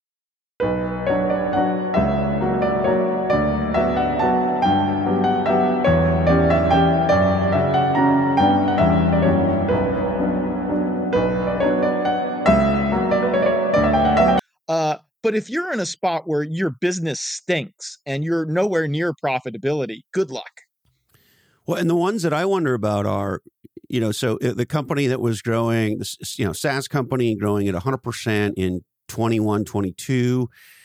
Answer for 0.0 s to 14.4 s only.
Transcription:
0.60 1.07 B1 soft
0.60 1.08 B4 medium
1.07 1.51 F#3 soft
1.07 1.51 D4 soft
1.07 1.51 F#4 soft
1.07 1.31 C#5 medium
1.30 1.53 D5 medium
1.53 1.94 F#3 soft
1.53 1.94 D4 soft
1.53 1.94 F#4 soft
1.53 1.97 F#5 medium
1.94 2.40 C#2 soft
1.94 2.64 E5 medium
2.40 2.84 F#3 soft
2.40 2.84 A#3 soft
2.40 2.85 F#4 soft
2.62 2.87 D5 medium
2.84 3.27 F#3 soft
2.84 3.28 A#3 soft
2.84 3.28 F#4 soft
2.84 3.31 C#5 medium
3.30 3.76 D2 medium
3.30 3.75 D5 medium
3.74 4.16 F#3 soft
3.74 4.17 B3 soft
3.74 4.17 F#4 soft
3.74 3.98 E5 medium
3.97 4.20 F#5 medium
4.19 4.60 F#3 soft
4.19 4.60 B3 soft
4.19 4.60 F#4 soft
4.19 4.62 A5 medium
4.62 5.05 G2 medium
4.62 5.27 G5 medium
5.06 5.44 F#3 soft
5.06 5.44 B3 soft
5.06 5.45 G4 soft
5.24 5.46 F#5 medium
5.46 5.84 F#3 soft
5.46 5.84 B3 soft
5.46 5.84 G4 soft
5.46 5.86 E5 medium
5.84 6.28 E2 medium
5.84 6.28 C#5 medium
6.27 6.69 E3 soft
6.27 6.69 C#4 soft
6.27 6.69 G4 soft
6.27 6.50 D5 medium
6.50 6.72 E5 medium
6.71 7.08 E3 soft
6.71 7.08 C#4 soft
6.71 7.09 G4 soft
6.71 7.11 G5 medium
7.09 7.53 F#2 medium
7.09 7.52 D5 medium
7.52 7.94 C#3 soft
7.52 7.94 C#4 soft
7.52 7.94 F#4 soft
7.52 7.75 E5 medium
7.74 7.96 F#5 medium
7.95 8.34 C#3 soft
7.95 8.34 C#4 soft
7.95 8.34 F#4 soft
7.95 8.37 A#5 medium
8.37 8.80 G2 medium
8.37 8.77 G3 soft
8.37 8.77 B3 soft
8.37 8.78 D4 soft
8.37 8.69 G5 medium
8.68 8.80 F#5 medium
8.78 9.24 E2 soft
8.78 9.22 G3 soft
8.78 9.22 C#4 soft
8.78 9.22 E4 soft
8.78 9.13 E5 medium
9.13 9.25 D5 medium
9.22 9.70 F#2 soft
9.22 9.67 F#3 soft
9.22 9.67 A#3 soft
9.22 9.68 E4 soft
9.22 9.70 C#5 medium
9.69 10.19 B1 soft
9.69 10.93 B4 medium
10.19 10.66 F#3 soft
10.19 10.66 B3 soft
10.19 10.66 D4 soft
10.69 11.12 F#3 soft
10.69 11.12 B3 soft
10.69 11.13 D4 soft
11.13 11.59 B1 medium
11.13 11.48 B4 medium
11.47 11.60 D5 medium
11.60 12.45 F#3 soft
11.60 12.45 B3 soft
11.60 12.46 D4 soft
11.60 11.84 C#5 medium
11.83 12.06 D5 medium
12.05 12.47 F#5 medium
12.46 12.89 C#2 medium
12.46 13.12 E5 medium
12.92 13.72 F#3 soft
12.92 13.72 A#3 soft
12.92 13.72 F#4 soft
13.11 13.23 D5 medium
13.23 13.34 B4 medium
13.34 13.41 C#5 medium
13.42 13.74 C#5 medium
13.42 13.48 D5 medium
13.74 14.16 D2 medium
13.74 13.84 D5 medium
13.84 13.95 E5 medium
13.93 14.05 G5 medium
14.05 14.16 F#5 medium
14.17 14.39 F#3 soft
14.17 14.39 B3 soft
14.17 14.39 F#4 soft
14.17 14.28 E5 medium
14.28 14.38 G5 medium

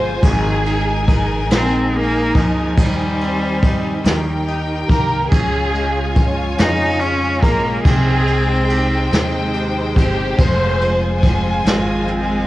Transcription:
0.00 0.20 G1 loud
0.00 0.24 F3 medium
0.00 0.31 C4 medium
0.00 0.19 F4 medium
0.00 0.32 F4 medium
0.00 1.08 G#4 medium
0.00 0.19 C5 loud
0.00 0.20 C5 medium
0.00 4.00 G#5 loud
0.21 1.49 G#1 loud
0.21 2.78 G#3 medium
0.21 3.99 D#4 loud
0.21 1.28 G#4 loud
0.21 2.74 A#4 medium
0.21 kick loud
0.21 ride medium
0.66 2.36 D#4 medium
0.66 ride soft
1.08 1.93 G#4 medium
1.08 kick medium
1.08 ride medium
1.49 2.30 A#1 loud
1.49 2.86 A#3 medium
1.49 snare loud
1.49 ride medium
1.55 1.97 C4 loud
1.93 2.39 A#3 loud
1.93 2.86 G#4 medium
1.93 ride soft
2.35 2.78 C#2 loud
2.35 2.78 F3 loud
2.35 3.22 D#4 medium
2.35 kick loud
2.35 ride medium
2.76 4.00 D#2 loud
2.76 4.04 D#3 loud
2.76 4.44 G3 loud
2.76 4.02 C5 medium
2.76 kick loud
2.76 ride medium
3.21 4.14 C4 medium
3.21 ride soft
3.63 4.14 D#4 medium
3.63 kick medium
3.63 ride medium
4.04 4.85 D#2 loud
4.04 5.32 D#3 medium
4.04 5.30 D#4 medium
4.04 5.30 G4 medium
4.04 5.30 A#4 medium
4.04 5.30 G5 medium
4.04 snare loud
4.04 ride medium
4.48 5.40 D#4 medium
4.48 ride soft
4.88 5.29 C2 medium
4.88 5.40 A#3 medium
4.88 5.28 A#4 loud
4.88 kick loud
4.88 ride medium
5.31 6.55 C#2 loud
5.31 7.84 C#3 medium
5.31 12.47 G#3 medium
5.31 7.83 F4 medium
5.31 6.37 G#4 loud
5.31 7.83 C#5 medium
5.31 7.83 G#5 loud
5.31 kick loud
5.31 ride medium
5.74 7.42 G#3 medium
5.74 ride soft
6.15 6.98 C#4 medium
6.15 kick medium
6.15 ride medium
6.57 7.39 F2 loud
6.57 7.93 F3 medium
6.57 7.02 D#4 loud
6.57 snare loud
6.57 ride medium
6.99 7.93 C#4 medium
6.99 7.44 C#4 loud
6.99 ride soft
7.42 7.82 A#1 medium
7.42 8.72 G#3 medium
7.42 7.85 A#3 loud
7.42 7.82 A#4 loud
7.42 kick loud
7.42 ride medium
7.83 9.08 C2 loud
7.83 10.39 C3 medium
7.83 9.54 C4 loud
7.83 10.37 D#4 medium
7.83 8.86 G#4 loud
7.83 12.47 C5 medium
7.83 10.37 G5 loud
7.83 kick loud
7.83 ride medium
8.26 9.96 C4 medium
8.26 ride soft
8.69 9.53 G4 medium
8.69 ride medium
9.11 9.92 D#2 loud
9.11 10.81 G#3 medium
9.11 snare loud
9.11 ride medium
9.54 10.47 G4 medium
9.54 ride soft
9.95 10.36 G1 loud
9.95 11.23 C4 medium
9.95 10.35 G4 loud
9.95 kick medium
9.95 ride medium
10.38 11.62 F1 loud
10.38 12.47 F2 loud
10.38 12.47 F4 medium
10.38 11.44 C5 loud
10.38 12.47 G#5 loud
10.38 kick loud
10.38 ride medium
10.81 12.47 G#3 medium
10.81 ride soft
11.23 12.05 C4 medium
11.23 kick medium
11.23 ride medium
11.65 12.46 G#1 loud
11.65 12.47 F3 medium
11.65 12.47 G#3 medium
11.65 snare loud
11.65 ride medium
12.07 12.47 C4 medium
12.07 ride soft

